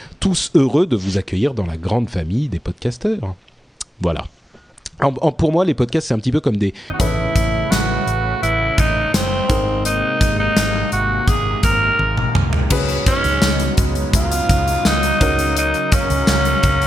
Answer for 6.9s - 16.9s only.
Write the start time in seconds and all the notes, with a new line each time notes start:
6.93 F#4
6.99 A1 A2 C#3 E3 A3 E4 A4 B4, kick, closed hi-hat
7.36 A1, kick, closed hi-hat
7.71 A1 F#4, snare, closed hi-hat
8.07 A1, closed hi-hat
8.42 A1 E4, closed hi-hat
8.78 A1 D#4, kick, closed hi-hat
9.14 F#1 C4, snare, closed hi-hat
9.48 G#1 G#2 C3 G#3 A#3 C4 D#4 G#4 A#4, kick, closed hi-hat
9.85 D#4, closed hi-hat
10.21 G#1, kick, closed hi-hat
10.39 D#4
10.57 G#1, snare, closed hi-hat
10.92 G#1 F#4, closed hi-hat
11.28 G#1 G#4, kick, closed hi-hat
11.63 G#1 A#4, kick, closed hi-hat
11.99 G#1, high tom
12.17 mid tom
12.35 C2, mid tom
12.53 floor tom
12.70 C#2 C#3 F#3 G#3 B3 C#4 D#4 G#4 B4, kick, crash
12.88 closed hi-hat
13.06 C#4, kick, closed hi-hat
13.24 C#2, closed hi-hat
13.42 C#2, snare, tambourine
13.60 closed hi-hat
13.77 C#2, kick, closed hi-hat
13.95 closed hi-hat
14.13 C#2 F4, kick, closed hi-hat
14.32 closed hi-hat
14.49 C#2, kick, closed hi-hat
14.68 closed hi-hat
14.85 C#2 D#4, snare, tambourine
15.03 closed hi-hat
15.20 C#2 C#3 C#4 D#4 F#4 A#4 F5, kick, closed hi-hat
15.39 closed hi-hat
15.57 D#4, closed hi-hat
15.74 closed hi-hat
15.92 C#4, kick, closed hi-hat
16.10 C#2, closed hi-hat
16.27 C#2, snare, tambourine
16.45 closed hi-hat
16.63 C#2, kick, closed hi-hat
16.82 closed hi-hat